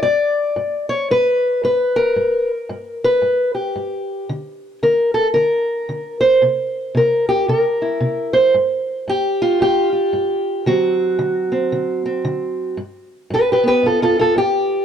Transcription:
0.03 G2 D5
0.56 G2
0.89 C#5
1.11 G2 B4
1.63 G2 B4
1.96 A#4
2.16 G2
2.69 G2
3.04 B4
3.22 G2
3.55 G4
3.76 G2
4.29 D3
4.83 D3 A#4
5.14 A4
5.34 D3 A#4
5.89 D3
6.21 C5
6.42 C3
6.95 C3 A#4
7.29 G4
7.48 C3 A#4
7.82 E4
8.00 C3
8.33 C5
8.54 G2
9.08 G2 G4
9.42 F4
9.61 G2 G4
9.93 F4
10.13 G2
10.66 D3 F#3 C4 F#4
11.19 D3
11.52 C4
11.72 D3
12.06 C4
12.25 D3
12.77 G2
13.30 G2 G4 B4
13.52 G4 B4
13.63 B3 G4
13.68 B4
13.83 G2 F4 A4
14.02 F4 A4
14.19 F4 A4
14.36 G2 G4

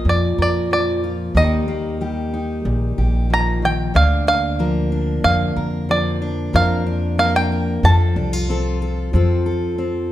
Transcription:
Already playing: F3 F4 A#4
0.05 F2 A#2
0.09 D5
0.38 F2 A#4
0.42 D5
0.71 F3 D5
1.04 F4
1.35 D#2 D#3 G3 A#3 D#4 G4 D#5
1.68 A#3
2.01 G3 G4
2.34 D#4
2.65 A#1 A#2
2.98 A#1 G4
3.30 F3 A#5
3.62 D#3 G5
3.94 D2 D3 D4 F5
4.27 A#3 F5
4.59 F3 A#4
4.92 D4
5.24 F2 D3 F5
5.56 F2 A#4
5.89 F3 D5
6.22 D4
6.53 F2 F3 A#4 F5
6.87 D4
7.18 A#3 A#4 F5
7.36 G5
7.52 A#4
7.83 F2 F3 A4 A5
8.16 C2 D4
8.33 F4
8.49 C4 A4
8.82 A4
9.13 F2 F3 C4 F4 A4
9.46 A4
9.78 C4

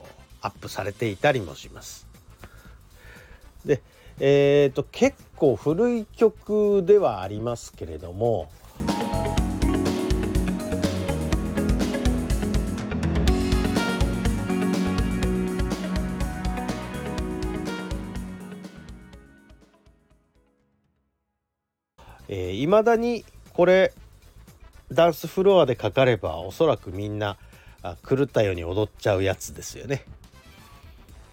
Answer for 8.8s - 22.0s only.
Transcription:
Already playing: G#3 C#4 E4 A#4 A#5
8.88 G#5, snare, clap
9.01 A#3, closed hi-hat
9.13 F1 E5, muted clean electric guitar stroke, closed hi-hat
9.25 G#3, closed hi-hat
9.37 F#2 F#3 A#3 C#4 D#4 F#4, kick, closed hi-hat
9.50 closed hi-hat
9.62 F#2 A#3 C#4 D#4 E4, muted clean electric guitar stroke, kick, closed hi-hat
9.69 F#4
9.74 G#3, closed hi-hat
9.86 A#3, snare, clap
9.99 muted clean electric guitar stroke, closed hi-hat
10.10 F#2, kick, closed hi-hat
10.23 G#3, closed hi-hat
10.35 F#3, kick, closed hi-hat
10.47 F#3, closed hi-hat
10.59 D#5, muted clean electric guitar stroke, closed hi-hat
10.72 F#2 A#3, closed hi-hat
10.83 F#2 C#5, snare, clap
10.96 closed hi-hat
11.07 D#2 C#4 A#4, closed hi-hat
11.21 closed hi-hat
11.31 E2 G#3 B3 D#4 E4 F#4, kick, closed hi-hat
11.45 closed hi-hat
11.55 E2 G#3 B3 C#4 E4 G#4, closed hi-hat
11.69 muted clean electric guitar stroke, kick, closed hi-hat
11.81 muted clean electric guitar stroke, snare, clap
11.93 C#4, closed hi-hat
12.05 E2 B3, kick, closed hi-hat
12.18 closed hi-hat
12.30 muted clean electric guitar stroke, kick, closed hi-hat
12.42 F#2 G#3, closed hi-hat
12.54 E2 G#3, kick, closed hi-hat
12.67 F#2, closed hi-hat
12.79 muted fingered electric bass stroke, clap, high tom
12.91 E2 A#3
13.03 E3, muted clean electric guitar stroke, mid tom
13.15 G#3, floor tom
13.26 F#2 F#3 A#3 C#4 F#4 A#4, kick, crash
13.40 closed hi-hat
13.52 G#3 G#4, muted clean electric guitar stroke, kick, closed hi-hat
13.64 F#2 F#3 G#3 F#4, closed hi-hat
13.76 A#3 A#4, muted clean electric guitar stroke, snare, clap, tambourine
13.88 A#3, closed hi-hat
14.01 A#2 C#4, kick, closed hi-hat
14.13 closed hi-hat
14.25 G#2 A#3, kick, closed hi-hat
14.38 closed hi-hat
14.49 F#3 A#3 C#4 F#4, muted clean electric guitar stroke, closed hi-hat
14.62 G#3, closed hi-hat
14.74 muted clean electric guitar stroke, snare, clap, tambourine
14.86 F#2 F#3, closed hi-hat
14.98 A1 A#3, kick, closed hi-hat
15.11 A#1, closed hi-hat
15.22 B1 F#3 B3 D#4 F#4, kick, closed hi-hat
15.35 closed hi-hat
15.47 muted clean electric guitar stroke, closed hi-hat
15.59 B1 C#4, kick, closed hi-hat
15.71 muted clean electric guitar stroke, snare, clap, tambourine
15.84 D#4, closed hi-hat
15.96 C#2 D#4, kick, closed hi-hat
16.08 closed hi-hat
16.20 D#2 C#4, kick, closed hi-hat
16.33 closed hi-hat
16.44 F#5, muted clean electric guitar stroke, kick, closed hi-hat
16.57 B3, closed hi-hat
16.69 B1 A#3 D#5, snare, clap, tambourine
16.81 muted clean electric guitar stroke, closed hi-hat
16.93 D2 B4, closed hi-hat
17.06 G#3, closed hi-hat
17.17 D#2 D#3 F#3 A#3 D#4 F#4, kick, closed hi-hat
17.31 closed hi-hat
17.42 G#3 G#4, muted clean electric guitar stroke, kick, closed hi-hat
17.54 D#2 F#3 G#3 F#4, closed hi-hat
17.66 A#3 A#4, muted clean electric guitar stroke, snare, clap, tambourine
17.79 A#3, closed hi-hat
17.90 G#2 C#4, kick, closed hi-hat
18.03 closed hi-hat
18.15 F#2 A#3, kick, closed hi-hat
18.28 closed hi-hat
18.40 F#3 A#3 D#4 G#4, muted clean electric guitar stroke, closed hi-hat
18.52 G#3, closed hi-hat
18.64 muted clean electric guitar stroke, snare, clap, tambourine
18.76 D#2 F#3, closed hi-hat
18.88 B1 A#3, kick, closed hi-hat
19.01 C2, closed hi-hat
19.12 C#2 C#3 G#3 C#4 E4 G#4, kick, closed hi-hat
19.26 closed hi-hat
19.37 muted clean electric guitar stroke, closed hi-hat
19.49 C#2 D#4, kick, closed hi-hat
19.62 muted clean electric guitar stroke, snare, clap
19.74 E4, closed hi-hat
19.86 D#2 E4, kick, closed hi-hat
19.99 closed hi-hat
20.10 E2 D#4, kick, closed hi-hat
20.24 closed hi-hat
20.34 G#3 C#4 E4 B4, muted clean electric guitar stroke, kick, closed hi-hat
20.47 C#4, closed hi-hat
20.59 C#2 A#3, clap, high tom
20.72 muted clean electric guitar stroke, mid tom
20.84 C2, mid tom
20.96 G#3, floor tom

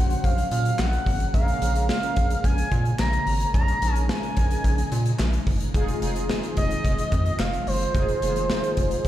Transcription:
Already playing: A#1 C#3 F#3 A#3 C#4 F#4 C5 F#5
0.10 closed hi-hat
0.24 A#1 F5, kick, closed hi-hat
0.38 closed hi-hat
0.51 A#2 F5, closed hi-hat
0.65 closed hi-hat
0.79 A#1 F#5, snare, clap
0.93 closed hi-hat
1.06 G#1, kick, open hi-hat
1.20 closed hi-hat
1.34 A#1 C#3 G#3 C#4 G#4 A#4 F5, kick, closed hi-hat
1.48 closed hi-hat
1.62 A#1 C#4 G#4 A#4, closed hi-hat
1.75 closed hi-hat
1.89 F5, snare
2.03 closed hi-hat
2.16 A#1, kick, closed hi-hat
2.30 closed hi-hat
2.44 A#1 G#5, kick, closed hi-hat
2.58 closed hi-hat
2.72 A#2, kick, closed hi-hat
2.85 closed hi-hat
2.99 A#1 A#5, snare, clap
3.13 closed hi-hat
3.27 G#1, open hi-hat
3.40 closed hi-hat
3.54 A#1 C#4 D#4 G#4 A#4 A#5, kick, closed hi-hat
3.68 closed hi-hat
3.82 A#1 C#4 G#4 A#4, closed hi-hat
3.94 G#5, closed hi-hat
4.09 G#5, snare
4.23 closed hi-hat
4.37 A#1, kick, closed hi-hat
4.51 closed hi-hat
4.64 A#1, kick, closed hi-hat
4.78 closed hi-hat
4.92 A#2, closed hi-hat
5.06 closed hi-hat
5.19 A#1, snare, clap
5.33 closed hi-hat
5.47 F#1, kick, open hi-hat
5.61 closed hi-hat
5.74 F1 D#3 C4 D#4 F4 G#4, kick, closed hi-hat
5.88 closed hi-hat
6.02 F1 D#4 F4 G#4, closed hi-hat
6.16 closed hi-hat
6.29 snare
6.43 closed hi-hat
6.57 F1 D#5, kick, closed hi-hat
6.71 closed hi-hat
6.85 F1, kick, closed hi-hat
6.98 closed hi-hat
7.12 F2, kick, closed hi-hat
7.26 closed hi-hat
7.40 F1 F5, snare, clap
7.53 closed hi-hat
7.67 F#1 C5, open hi-hat
7.81 closed hi-hat
7.95 F1 A#3 D#4 F4 G#4, kick, closed hi-hat
8.08 closed hi-hat
8.22 F1 D#4 F4 G#4, closed hi-hat
8.36 closed hi-hat
8.50 snare
8.64 closed hi-hat
8.77 F1, kick, closed hi-hat
8.91 closed hi-hat
9.05 F1, kick, closed hi-hat

